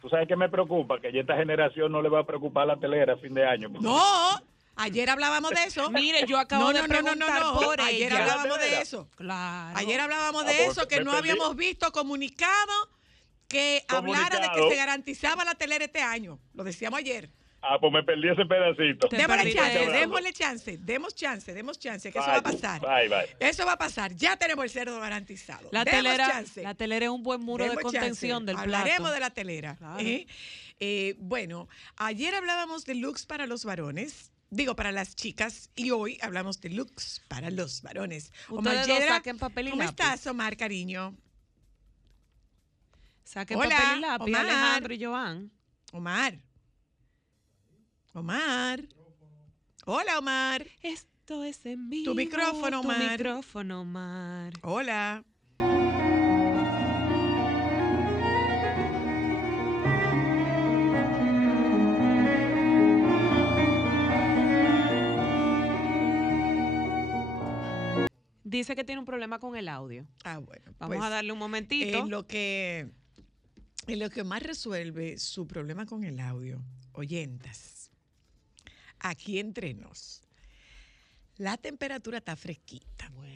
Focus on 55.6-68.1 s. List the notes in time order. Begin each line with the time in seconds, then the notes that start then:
Already playing: B1 F4 F#5
55.72 F#2
55.99 D#4
56.27 F#3
56.53 A#1 D#4 F5
56.81 F2
57.08 D4 F4 A#5
57.37 A#3 F#5
57.64 A#1 D#4
57.79 F4 G#5
57.92 F2 F#4
58.07 G#4
58.20 F4 A#4 A#5
58.35 B4
58.48 A#3 A#4 F#5
58.63 G#4
58.75 D#2 F#4 F#5
59.03 A#2 D#4
59.31 F#4
59.44 F4
59.58 A#3
59.84 C#2 G4 D#5
60.11 C#3 D#4
60.38 D#4 E4
60.65 A#3 D#4
60.92 B1 C#4
61.18 B2 B3
61.45 A#3 D#4
61.72 G#3
61.98 B1 B3
62.25 B2 C#4
62.51 D#4
62.78 G#3
63.04 A#1 F4 D5
63.31 F2 D4
63.57 D4 D#4
63.83 A#3 D4
64.10 B1 D#4 F#5
64.36 B3 D#4 D#5
64.49 C#4
64.62 A#1 D4 F5
64.89 B3 F4 A#4
65.16 D#2 D4 F#5
65.45 A#2
65.72 D#4 F#4 F#5
66.01 A#3
66.30 D#2
66.57 A#2
66.85 F#4
67.13 A#3
67.41 A#1 F3 C#5
67.96 C#4 F4 A#4